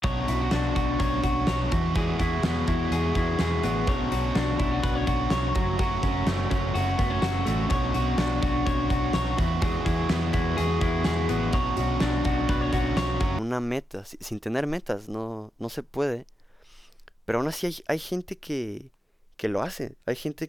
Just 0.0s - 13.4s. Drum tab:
HH |xxxxxxxx|xxxxxxxx|xxxxxxxx|xxxxxxxx|
SD |--o---o-|--o---o-|--o---o-|--o---o-|
BD |o--ooo-o|oo-o-o--|o--ooo-o|oo-o-o--|

HH |xxxxxxxx|xxxxxxxx|xxxxxxxx|
SD |--o---o-|--o---o-|--o---o-|
BD |o--ooo-o|oo-o-o--|o--ooo-o|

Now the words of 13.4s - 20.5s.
una meta, sin, tener metas, no, no se puede. Pero aún así hay, hay gente que, que lo hace, hay gente